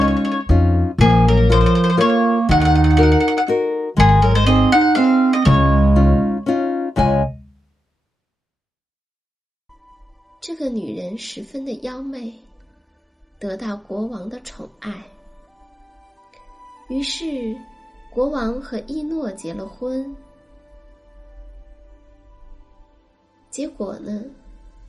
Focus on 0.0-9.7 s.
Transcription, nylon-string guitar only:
0.00 0.38 C#4 medium
0.00 0.39 D#4 soft
0.00 0.39 F4 soft
0.49 0.89 C#4 medium
0.49 0.89 D#4 soft
0.49 0.90 F4 medium
1.01 1.48 A#3 medium
1.49 1.89 F4 soft
1.49 1.89 A#4 soft
1.49 1.90 C#5 soft
1.97 2.38 F4 medium
1.97 2.38 A#4 soft
1.97 2.38 C#5 medium
2.49 2.97 D#3 medium
2.98 3.38 D#4 soft
2.98 3.38 F#4 soft
2.98 3.38 A#4 medium
3.48 3.88 D#4 medium
3.48 3.88 F#4 soft
3.48 3.88 A#4 medium
3.97 4.45 G#3 medium
4.48 4.87 D#4 soft
4.48 4.88 G#4 soft
4.48 4.88 C5 medium
4.96 5.37 D#4 medium
4.96 5.36 G#4 soft
4.96 5.37 C5 soft
5.46 5.95 C#3 medium
5.96 6.36 C#4 soft
5.96 6.37 D#4 soft
5.96 6.37 F4 medium
6.46 6.87 C#4 medium
6.46 6.88 D#4 soft
6.46 6.88 F4 medium
6.96 7.21 C#3 medium
6.96 7.21 G#3 medium
6.96 7.21 F4 soft
6.96 7.22 C#5 soft
6.96 7.21 D#5 medium
6.96 7.22 G#5 medium

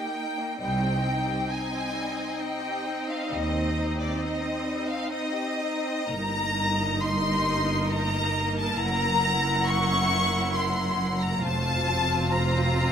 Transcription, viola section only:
0.00 0.59 A#3 medium
0.00 0.59 D#4 medium
0.61 6.06 C4 medium
0.61 6.05 D#4 medium
6.09 11.39 A#3 medium
6.09 8.73 D#4 medium
8.77 11.39 E4 medium
11.44 12.91 C4 medium
11.44 12.91 F4 medium

